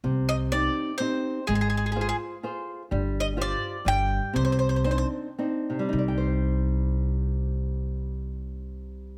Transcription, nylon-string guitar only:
\new Staff \with { instrumentName = "Nylon-string guitar" } { \time 3/4 \key c \minor \tempo 4 = 121 c4 <c' ees' g'>4 <c' ees' g'>4 | aes4 <f' aes' c''>4 <f' aes' c''>4 | g4 <f' g' c''>4 g4 | c4 <c' d' ees'>4 <c' d' ees'>4 |
<c g ees' c'' d'' g''>2.~ | <c g ees' c'' d'' g''>2. | }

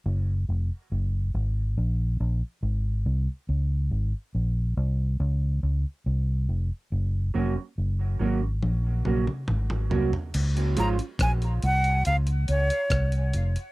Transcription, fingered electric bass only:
\new Staff \with { instrumentName = "Fingered electric bass" } { \clef bass \time 4/4 \key des \major \tempo 4 = 70 ges,,8 f,,16 r16 ges,,8 aes,,8 bes,,8 bes,,16 r16 aes,,8 c,16 r16 | des,8 aes,,16 r16 bes,,8 c,8 des,8 des,16 r16 c,8 f,,16 r16 | ges,,8 f,,16 r16 ges,,8 aes,,8 bes,,8 bes,,16 r16 aes,,8 c,16 r16 | des,8 aes,,16 r16 bes,,8 c,8 des,8 des,16 r16 c,8 f,,16 r16 | }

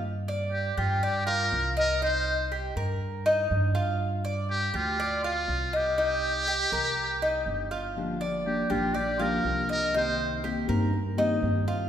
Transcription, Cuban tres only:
\new Staff \with { instrumentName = "Cuban tres" } { \time 4/4 \key g \minor \tempo 4 = 121 r8 d''4 g'8 d''8 f'4 ees''8 | ees'4 g'8 bes'4 ees'4 f'8~ | f'8 d''4 g'8 d''8 f'4 ees''8 | ees'4 g'8 bes'4 ees'4 f'8~ |
f'8 d''4 g'8 d''8 f'4 ees''8 | ees'4 g'8 bes'4 ees'4 f'8 | }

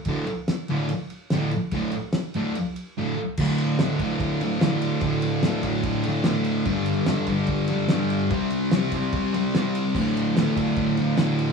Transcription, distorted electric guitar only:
\new Staff \with { instrumentName = "Distorted electric guitar" } { \clef bass \time 4/4 \key g \major \tempo 4 = 146 <d, a, d>8 r4 <d, a, d>8 r4 <d, a, d>8 r8 | <d, a, d>8 r4 <d, a, d>8 r4 <d, a, d>8 r8 | <d, a, d>4 <d, a, d>8 <a, d>4 <a, d>8 <d, a, d>4 | <d, a, d>4 <d, a, d>8 <a, d>4 <a, d>8 <d, a, d>4 |
<g, d g>4 <g, d g>8 <d g>4 <d g>8 <g, d g>4 | <c g c'>4 <c g c'>8 <g c'>4 <g c'>8 <c g c'>4 | <d, a, d>4 <d, a, d>8 <a, d>4 <a, d>8 <d, a, d>4 | }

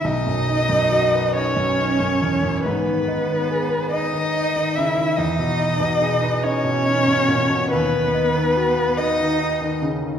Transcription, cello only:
\new Staff \with { instrumentName = "Cello" } { \time 6/8 \key b \major \tempo 4. = 47 dis'4. cis'4. | b4. dis'4 e'8 | dis'4. cis'4. | b4. dis'4 r8 | }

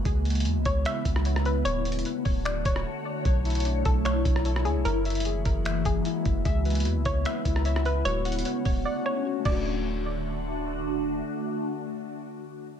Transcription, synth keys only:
\new Staff \with { instrumentName = "Synth keys" } { \time 4/4 \key d \lydian \tempo 4 = 150 r1 | r1 | cis''8 e'8 d'4 e'8 d'8 cis''8 e'8 | e'8 e''8 gis'4 e''4 e'4 |
e''8 b'8 e'4 b'8 e'8 e''8 b'8 | fis'8 fis''8 cis''4 fis''4 fis'8 <a d' fis'>8~ | <a d' fis'>1~ | <a d' fis'>1 | }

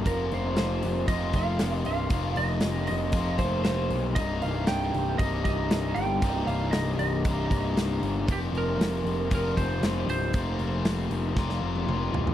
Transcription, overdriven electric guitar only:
\new Staff \with { instrumentName = "Overdriven electric guitar" } { \clef bass \time 4/4 \key f \dorian \tempo 4 = 117 <f, c f bes c' f'>2 <f, c f bes c' f'>2 | <f, c f bes c' f'>2 <f, c f bes c' f'>2 | <c, g, c g bes ees'>2 <c, g, c g bes ees'>2 | <c, g, c g bes ees'>2 <c, g, c g bes ees'>2 |
<f, c f bes c' f'>2 <f, c f bes c' f'>2 | <f, c f bes c' f'>2 <f, c f bes c' f'>2 | }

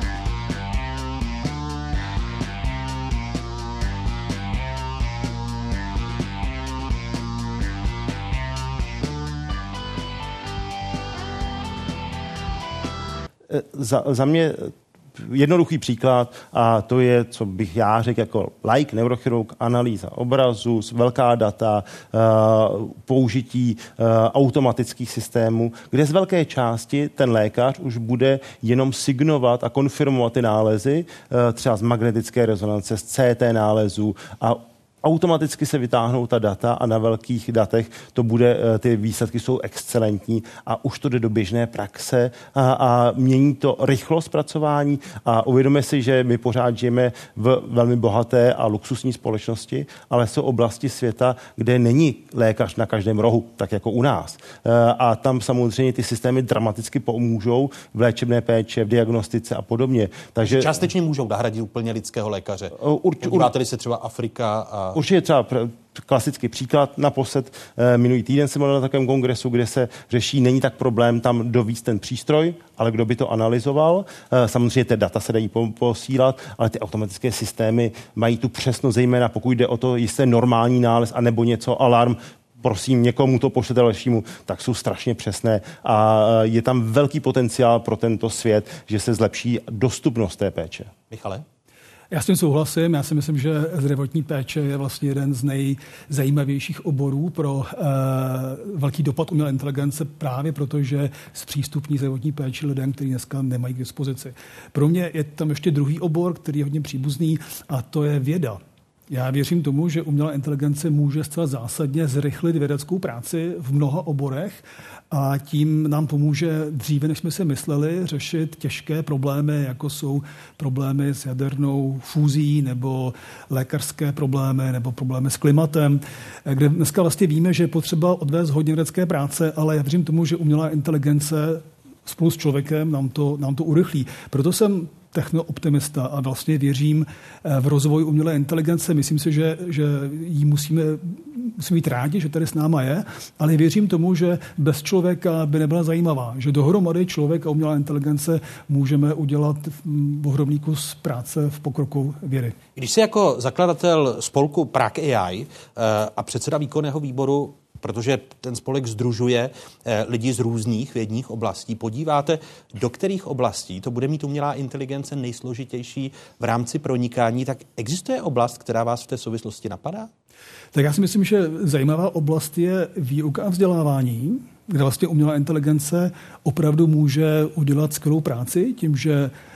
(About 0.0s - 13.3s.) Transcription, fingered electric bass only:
\new Staff \with { instrumentName = "Fingered electric bass" } { \clef bass \time 4/4 \key e \phrygian \tempo 4 = 127 g,,8 bes,,8 g,,8 c,4 bes,,8 d,4 | g,,8 bes,,8 g,,8 c,4 bes,,4. | g,,8 bes,,8 g,,8 c,4 bes,,4. | g,,8 bes,,8 g,,8 c,4 bes,,4. |
g,,8 bes,,8 g,,8 c,4 bes,,8 d,4 | g,,8. g,,8. g,,16 r16 g,,8 r16 g,,8. f,,8 | e,,8. e,,8. e,,16 r16 e,,8 r16 e,,8. d,8 | }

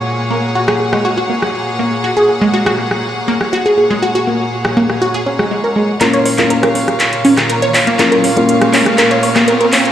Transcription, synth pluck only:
\new Staff \with { instrumentName = "Synth pluck" } { \time 4/4 \key bes \minor \tempo 4 = 121 r8 bes16 r16 ges'16 aes'16 aes'16 aes16 ges'16 ges'16 bes16 r8. bes16 r16 | ges'16 aes'16 aes'16 aes16 ges'16 ges'16 bes16 r8. bes16 r16 ges'16 aes'16 aes'16 aes16 | ges'16 ges'16 bes16 r8. bes16 r16 ges'16 aes'16 des'16 aes16 aes16 bes'16 aes16 r16 | bes'16 des''16 des''16 bes16 bes'16 bes'16 des'16 r8. des'16 r16 bes'16 des''16 des''16 bes16 |
bes'16 bes'16 des'16 r8. des'16 r16 bes'16 des''16 des''16 bes16 bes'16 bes'16 des'16 r16 | }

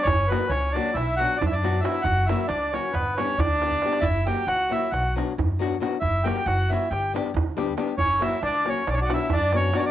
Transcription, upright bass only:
\new Staff \with { instrumentName = "Upright bass" } { \clef bass \time 9/8 \tempo 4. = 91 fis,,4 cis,4 b,,4 fis,4. | fis,,4 cis,4 g,,4 d,4. | fis,,4 cis,4 b,,4 fis,4. | fis,,4 fis,,4 g,,4 d,4. |
fis,,4 cis,4 b,,4 fis,4. | }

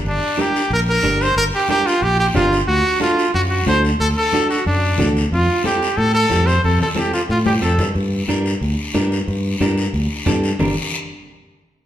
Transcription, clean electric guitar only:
\new Staff \with { instrumentName = "Clean electric guitar" } { \time 4/4 \key g \minor \tempo 4 = 182 r4 <d' g' bes'>8 r4. <d' g' bes'>8 r8 | r4 <d' g' bes'>8 r4. <d' g' bes'>8 r8 | r4 <d' fis' a'>8 r4. <d' fis' a'>8 r8 | r4 <d' fis' a'>8 r4. <d' fis' a'>8 r8 |
r4 <c' f' a'>8 r4. <c' f' g'>8 r8 | r4 <c' f' a'>8 r4. <c' f' a'>8 r8 | r4 <d' g' bes'>8 r4. <d' g' bes'>8 r8 | r4 <d' g' bes'>8 r4. <d' g' a'>8 r8 |
<d' g' bes'>8 r2. r8 | }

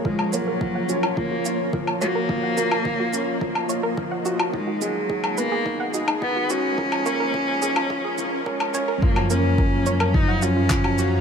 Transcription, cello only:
\new Staff \with { instrumentName = "Cello" } { \time 4/4 \key fis \major \tempo 4 = 107 gis8 fis4. ais4 r8 ais8~ | ais2.~ ais8 r8 | gis8 fis4 ais4 r8 b8 cis'8~ | cis'2. gis4 |
ais8 cis'4. dis'8 cis'4. | }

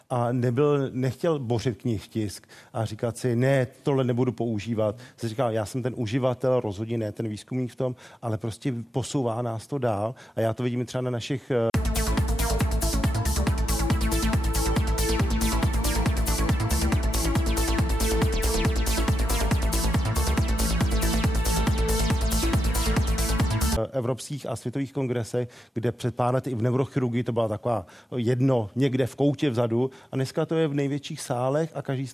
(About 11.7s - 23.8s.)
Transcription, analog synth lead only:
\new Staff \with { instrumentName = "Analog synth lead" } { \time 4/4 \key a \major \tempo 4 = 139 a'16 a16 a16 e'16 a16 a16 e'16 a16 a16 a16 e'16 a16 a16 e'16 a16 a16 | e'16 a16 a16 r16 a16 a16 e'16 a16 a'4.~ a'16 r16 | g'16 a16 a16 e'16 a16 a16 d'16 a16 a16 a16 d'16 a16 a16 e'16 a16 a16 | d'16 a16 a16 r16 a16 a16 a'16 a16 a'4.~ a'16 r16 |
a'16 a16 a16 e'16 a16 a16 e'16 a16 a16 a16 e'16 a16 a16 e'16 a16 a16 | e'16 a16 a16 r16 a16 a16 e'16 a16 a'4.~ a'16 r16 | a'16 a16 a16 e'16 a16 a16 e'16 a16 a16 a16 e'16 a16 a16 e'16 a16 a16 | }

